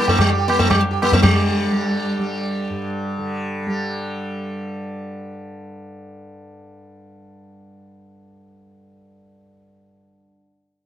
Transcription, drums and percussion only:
0.08 tabla tin medium
0.08 tabla ge medium
0.19 tabla na loud
0.19 tabla ge medium
0.50 tabla na medium
0.59 tabla tin loud
0.59 tabla ge medium
0.71 tabla na loud
0.71 tabla ge loud
1.02 tabla na loud
1.12 tabla tin medium
1.12 tabla ge medium
1.23 tabla na loud
1.23 tabla ge loud

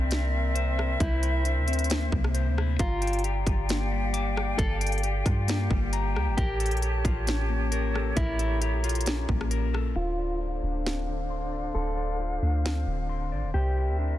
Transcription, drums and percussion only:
0.11 snare loud
0.11 closed hi-hat medium
0.56 closed hi-hat medium
0.79 cross-stick medium
1.00 kick loud
1.00 closed hi-hat medium
1.23 closed hi-hat medium
1.45 closed hi-hat medium
1.68 closed hi-hat medium
1.73 closed hi-hat medium
1.79 closed hi-hat medium
1.84 closed hi-hat medium
1.90 snare loud
1.90 closed hi-hat medium
2.12 kick medium
2.24 cross-stick loud
2.35 closed hi-hat medium
2.58 cross-stick medium
2.79 kick loud
2.79 closed hi-hat medium
3.02 closed hi-hat medium
3.07 closed hi-hat medium
3.13 closed hi-hat medium
3.19 closed hi-hat soft
3.24 closed hi-hat medium
3.47 kick loud
3.47 closed hi-hat medium
3.69 snare loud
3.69 closed hi-hat medium
4.14 closed hi-hat medium
4.37 cross-stick loud
4.59 kick loud
4.59 closed hi-hat medium
4.81 closed hi-hat medium
4.87 closed hi-hat medium
4.92 closed hi-hat medium
4.98 closed hi-hat soft
5.03 closed hi-hat medium
5.26 kick loud
5.26 cross-stick medium
5.26 closed hi-hat medium
5.48 snare loud
5.48 closed hi-hat medium
5.71 kick medium
5.93 closed hi-hat medium
6.16 cross-stick medium
6.38 kick loud
6.38 closed hi-hat medium
6.60 closed hi-hat medium
6.66 closed hi-hat medium
6.71 closed hi-hat medium
6.77 closed hi-hat soft
6.82 closed hi-hat medium
7.05 kick loud
7.05 closed hi-hat medium
7.27 snare loud
7.27 closed hi-hat medium
7.72 closed hi-hat medium
7.95 cross-stick medium
8.17 kick loud
8.17 closed hi-hat medium
8.39 closed hi-hat medium
8.62 closed hi-hat medium
8.84 closed hi-hat medium
8.89 closed hi-hat medium
8.95 closed hi-hat medium
9.01 closed hi-hat medium
9.06 snare loud
9.06 closed hi-hat medium
9.29 kick medium
9.41 cross-stick loud
9.51 closed hi-hat medium
9.75 cross-stick medium
10.86 snare loud
12.66 snare loud

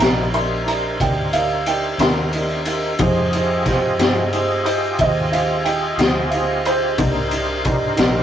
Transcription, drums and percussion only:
0.00 snare medium
0.00 ride medium
0.34 ride soft
0.68 ride medium
1.00 kick medium
1.00 ride medium
1.33 ride medium
1.66 ride medium
1.99 snare loud
1.99 ride medium
2.33 ride medium
2.65 ride medium
2.99 kick loud
2.99 ride medium
3.33 ride medium
3.66 kick medium
3.66 snare soft
3.66 ride medium
3.99 snare loud
3.99 ride medium
4.33 ride medium
4.66 ride medium
4.99 kick medium
4.99 ride medium
5.33 ride medium
5.65 ride medium
5.99 snare medium
5.99 ride medium
6.31 ride soft
6.65 ride medium
6.98 kick loud
6.98 ride medium
7.31 ride medium
7.65 kick medium
7.65 ride medium
7.97 snare loud
7.97 ride medium

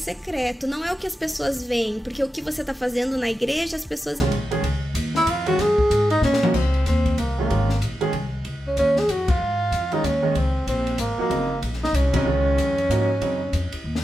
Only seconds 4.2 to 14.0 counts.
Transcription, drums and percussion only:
4.32 ride medium
4.51 ride medium
4.64 ride medium
4.95 hi-hat pedal medium
4.95 ride medium
5.15 snare medium
5.27 hi-hat pedal medium
5.27 ride medium
5.46 ride medium
5.59 snare soft
5.59 ride medium
5.78 kick medium
5.91 hi-hat pedal medium
5.91 ride medium
6.10 ride medium
6.22 snare medium
6.33 snare medium
6.43 mid tom medium
6.54 kick medium
6.54 crash medium
6.74 ride soft
6.86 snare soft
6.86 hi-hat pedal medium
6.86 ride medium
7.06 kick soft
7.06 ride soft
7.18 hi-hat pedal soft
7.18 ride medium
7.50 ride medium
7.69 snare soft
7.82 hi-hat pedal medium
7.82 ride medium
8.01 ride soft
8.13 ride medium
8.45 ride soft
8.77 hi-hat pedal medium
8.77 ride medium
8.96 snare soft
9.09 hi-hat pedal soft
9.09 ride medium
9.28 kick medium
9.28 ride medium
9.72 hi-hat pedal medium
9.72 ride medium
9.92 ride soft
10.04 hi-hat pedal medium
10.04 ride medium
10.35 ride medium
10.67 hi-hat pedal soft
10.67 ride medium
10.87 ride soft
10.98 hi-hat pedal medium
10.98 ride medium
11.31 ride medium
11.62 ride medium
11.73 snare soft
11.84 snare soft
11.94 hi-hat pedal medium
11.94 ride medium
12.14 kick medium
12.14 ride medium
12.58 hi-hat pedal soft
12.58 ride medium
12.78 ride soft
12.91 hi-hat pedal medium
12.91 ride medium
13.22 ride medium
13.53 hi-hat pedal medium
13.53 ride medium
13.72 ride medium
13.95 snare medium

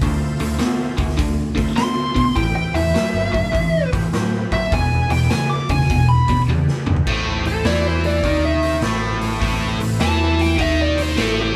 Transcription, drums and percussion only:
0.01 kick loud
0.01 open hi-hat medium
0.40 open hi-hat soft
0.59 snare loud
0.59 open hi-hat medium
0.98 kick medium
0.98 open hi-hat soft
1.09 snare soft
1.19 kick loud
1.19 open hi-hat medium
1.58 kick medium
1.58 open hi-hat medium
1.77 snare loud
1.77 open hi-hat medium
2.16 kick medium
2.16 open hi-hat medium
2.36 kick loud
2.36 open hi-hat medium
2.75 open hi-hat soft
2.95 snare loud
2.95 open hi-hat medium
3.34 kick medium
3.34 open hi-hat soft
3.55 kick loud
3.55 open hi-hat medium
3.93 kick medium
3.93 open hi-hat soft
4.13 snare loud
4.13 open hi-hat medium
4.52 kick medium
4.52 open hi-hat soft
4.72 kick loud
4.72 open hi-hat medium
5.10 open hi-hat soft
5.30 snare loud
5.30 open hi-hat medium
5.69 kick medium
5.69 open hi-hat soft
5.81 snare soft
5.90 kick loud
5.90 open hi-hat medium
6.28 kick medium
6.28 open hi-hat medium
6.48 high tom medium
6.68 snare medium
6.87 mid tom medium
6.96 floor tom medium
7.07 kick medium
7.07 crash medium
7.45 open hi-hat soft
7.65 snare loud
7.65 open hi-hat medium
8.04 open hi-hat medium
8.24 kick loud
8.24 open hi-hat medium
8.63 open hi-hat soft
8.82 snare loud
8.82 open hi-hat medium
9.21 open hi-hat medium
9.42 kick medium
9.42 open hi-hat medium
9.80 open hi-hat medium
10.00 snare loud
10.00 open hi-hat medium
10.39 open hi-hat medium
10.59 kick medium
10.59 open hi-hat medium
10.98 open hi-hat medium
11.18 snare loud
11.18 open hi-hat medium

